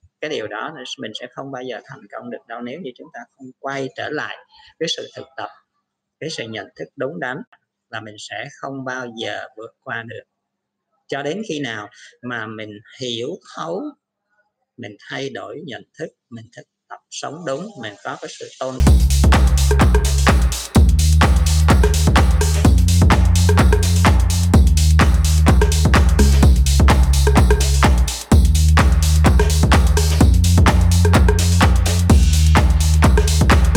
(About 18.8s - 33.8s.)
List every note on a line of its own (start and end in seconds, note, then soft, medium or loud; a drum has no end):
18.80 20.50 C#2 medium
18.87 kick loud
18.87 closed hi-hat medium
18.87 tambourine medium
19.00 closed hi-hat soft
19.10 open hi-hat loud
19.10 tambourine medium
19.24 kick medium
19.24 closed hi-hat soft
19.33 kick loud
19.33 snare loud
19.33 clap loud
19.33 closed hi-hat medium
19.33 tambourine medium
19.47 closed hi-hat soft
19.58 open hi-hat loud
19.58 tambourine medium
19.71 cross-stick medium
19.71 closed hi-hat soft
19.81 kick loud
19.81 clap medium
19.81 closed hi-hat loud
19.81 tambourine medium
19.95 cross-stick medium
19.95 closed hi-hat soft
20.05 snare soft
20.05 open hi-hat loud
20.05 tambourine medium
20.18 open hi-hat medium
20.28 kick loud
20.28 snare loud
20.28 clap loud
20.28 closed hi-hat loud
20.28 tambourine loud
20.42 closed hi-hat soft
20.52 open hi-hat loud
20.52 tambourine medium
20.65 closed hi-hat soft
20.75 22.63 D#2 medium
20.75 kick loud
20.75 closed hi-hat medium
20.75 tambourine medium
20.89 closed hi-hat soft
20.99 open hi-hat loud
20.99 tambourine medium
21.13 closed hi-hat soft
21.23 kick loud
21.23 snare loud
21.23 clap loud
21.23 closed hi-hat medium
21.23 tambourine loud
21.36 closed hi-hat soft
21.46 open hi-hat loud
21.46 tambourine medium
21.60 closed hi-hat soft
21.70 kick loud
21.70 clap medium
21.70 closed hi-hat medium
21.70 tambourine loud
21.83 cross-stick medium
21.83 snare soft
21.83 closed hi-hat soft
21.94 open hi-hat loud
21.94 tambourine medium
22.07 kick medium
22.07 closed hi-hat soft
22.17 kick loud
22.17 snare loud
22.17 clap loud
22.17 closed hi-hat medium
22.17 tambourine medium
22.31 closed hi-hat soft
22.41 cross-stick medium
22.41 open hi-hat loud
22.41 open hi-hat medium
22.54 snare soft
22.54 closed hi-hat soft
22.65 24.52 F2 medium
22.65 kick loud
22.65 closed hi-hat medium
22.65 tambourine medium
22.78 closed hi-hat soft
22.88 open hi-hat loud
22.88 tambourine medium
23.02 kick medium
23.02 closed hi-hat soft
23.12 kick loud
23.12 snare loud
23.12 clap loud
23.12 closed hi-hat medium
23.12 tambourine medium
23.25 closed hi-hat soft
23.35 open hi-hat loud
23.35 tambourine medium
23.49 cross-stick medium
23.49 closed hi-hat soft
23.59 kick loud
23.59 clap medium
23.59 closed hi-hat medium
23.59 tambourine medium
23.72 cross-stick medium
23.72 closed hi-hat soft
23.82 snare soft
23.82 open hi-hat loud
23.82 tambourine medium
23.96 open hi-hat medium
24.06 kick loud
24.06 snare loud
24.06 clap loud
24.06 closed hi-hat medium
24.06 tambourine medium
24.20 closed hi-hat soft
24.30 open hi-hat loud
24.30 tambourine medium
24.43 closed hi-hat soft
24.54 26.17 D#2 medium
24.54 kick loud
24.54 closed hi-hat medium
24.54 tambourine medium
24.67 closed hi-hat soft
24.77 open hi-hat loud
24.77 tambourine medium
24.91 closed hi-hat soft
25.01 kick loud
25.01 snare loud
25.01 clap loud
25.01 closed hi-hat medium
25.01 tambourine medium
25.14 closed hi-hat soft
25.25 open hi-hat loud
25.25 tambourine medium
25.38 closed hi-hat soft
25.48 kick loud
25.48 clap medium
25.48 closed hi-hat medium
25.48 tambourine medium
25.61 cross-stick medium
25.61 snare soft
25.61 closed hi-hat soft
25.72 open hi-hat loud
25.72 tambourine medium
25.85 kick medium
25.85 closed hi-hat soft
25.95 kick loud
25.95 snare loud
25.95 clap loud
25.95 closed hi-hat medium
25.95 tambourine medium
26.09 closed hi-hat soft
26.19 28.06 C#2 medium
26.19 cross-stick medium
26.19 open hi-hat medium
26.19 open hi-hat loud
26.32 snare soft
26.32 closed hi-hat soft
26.43 kick loud
26.43 closed hi-hat medium
26.43 tambourine medium
26.56 closed hi-hat soft
26.66 open hi-hat loud
26.66 tambourine medium
26.80 kick medium
26.80 closed hi-hat soft
26.90 kick loud
26.90 snare loud
26.90 clap loud
26.90 closed hi-hat medium
26.90 tambourine medium
27.03 closed hi-hat soft
27.13 open hi-hat loud
27.13 tambourine medium
27.27 cross-stick medium
27.27 closed hi-hat soft
27.37 kick loud
27.37 clap medium
27.37 closed hi-hat medium
27.37 tambourine medium
27.50 cross-stick medium
27.50 closed hi-hat soft
27.60 snare soft
27.60 open hi-hat loud
27.60 tambourine medium
27.74 open hi-hat medium
27.84 kick loud
27.84 snare loud
27.84 clap loud
27.84 closed hi-hat medium
27.84 tambourine medium
27.98 closed hi-hat soft
28.08 open hi-hat loud
28.08 tambourine medium
28.21 closed hi-hat soft
28.32 30.19 D#2 medium
28.32 kick loud
28.32 closed hi-hat loud
28.32 tambourine medium
28.45 closed hi-hat soft
28.55 open hi-hat loud
28.55 tambourine medium
28.69 closed hi-hat soft
28.79 kick loud
28.79 snare loud
28.79 clap loud
28.79 closed hi-hat loud
28.79 tambourine medium
28.92 closed hi-hat soft
29.02 open hi-hat loud
29.02 tambourine medium
29.16 closed hi-hat soft
29.26 kick loud
29.26 clap medium
29.26 closed hi-hat loud
29.26 tambourine medium
29.39 cross-stick medium
29.39 snare soft
29.39 closed hi-hat soft
29.50 open hi-hat loud
29.50 tambourine medium
29.63 kick medium
29.63 closed hi-hat soft
29.73 kick loud
29.73 snare loud
29.73 clap loud
29.73 closed hi-hat loud
29.73 tambourine medium
29.87 closed hi-hat soft
29.97 cross-stick medium
29.97 open hi-hat medium
29.97 open hi-hat loud
30.10 snare soft
30.10 closed hi-hat soft
30.20 32.07 F2 medium
30.20 kick loud
30.20 closed hi-hat loud
30.20 tambourine medium
30.34 closed hi-hat soft
30.44 open hi-hat loud
30.44 tambourine medium
30.58 kick medium
30.58 closed hi-hat soft
30.67 kick loud
30.67 snare loud
30.67 clap loud
30.67 closed hi-hat medium
30.67 tambourine medium
30.81 closed hi-hat soft
30.91 open hi-hat loud
30.91 tambourine medium
31.05 cross-stick medium
31.05 closed hi-hat soft
31.14 kick loud
31.14 clap medium
31.14 closed hi-hat loud
31.14 tambourine medium
31.28 cross-stick medium
31.28 closed hi-hat soft
31.39 snare soft
31.39 open hi-hat loud
31.39 tambourine medium
31.52 open hi-hat medium
31.62 kick loud
31.62 snare loud
31.62 clap loud
31.62 closed hi-hat loud
31.62 tambourine medium
31.76 closed hi-hat soft
31.86 snare loud
31.86 open hi-hat loud
31.86 tambourine medium
31.99 closed hi-hat soft
32.10 33.73 D#2 medium
32.10 kick loud
32.10 closed hi-hat loud
32.10 tambourine medium
32.10 crash medium
32.23 closed hi-hat soft
32.33 open hi-hat loud
32.33 tambourine medium
32.47 closed hi-hat soft
32.57 kick loud
32.57 snare loud
32.57 clap loud
32.57 closed hi-hat medium
32.57 tambourine loud
32.70 closed hi-hat soft
32.80 open hi-hat loud
32.80 tambourine medium
32.94 closed hi-hat soft
33.04 kick loud
33.04 clap medium
33.04 closed hi-hat loud
33.04 tambourine medium
33.17 cross-stick medium
33.17 snare soft
33.17 closed hi-hat soft
33.27 open hi-hat loud
33.27 tambourine medium
33.41 kick medium
33.41 closed hi-hat soft
33.51 kick loud
33.51 snare loud
33.51 clap loud
33.51 closed hi-hat loud
33.51 tambourine medium
33.65 closed hi-hat soft